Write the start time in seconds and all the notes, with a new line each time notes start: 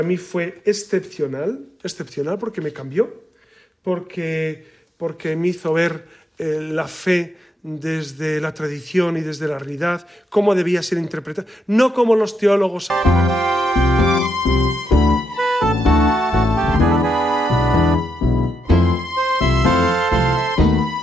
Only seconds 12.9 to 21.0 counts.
Already playing: G4 C5 D5 A5
13.04 F2 F3 G3 C4 F4 G4 C5 G5
13.15 B4
13.27 F4 G4 C5
13.76 C2 C3 F3 G3 C4 G4
13.98 F2 F3 G3 C4 G4 D6
14.21 C6
14.45 C2 C3 F3 G3 C4 G4
14.91 D2 D3 E3 A3 D4 F#4 B5
15.32 B5
15.38 B4 A5
15.61 A1 A2 E3 A3 D4 F#4 A4
15.85 D2 D3 E3 A3 D4 F#4
16.32 A1 A2 E3 A3 D4 F#4
16.57 G4
16.62 C#2
16.68 D2
16.74 D#2 C6
16.79 E2 D3 E3 G#3 B3 D4 E4 G#4 B5
16.91 A4
17.03 B3 D4 G#4
17.50 B1 B2 D3 G#3 B3 E4
17.73 E2 D3 E3 G#3 B3 E4
18.21 B1 B2 D3 G#3 B3 E4
18.69 F2 E3 F3 A3 C4 E4 F4 C6
19.17 C5
19.40 C2 C3 E3 F3 A3 C4 E4 F4 E5
19.64 F2 E3 F3 A3 C4 E4 F4 A4 C5 F5
20.11 C2 C3 E3 F3 A3 C4 E4 F4 F5 C6
20.37 E5
20.58 D#2 D#3 A3 B3 D#4 F#4 B5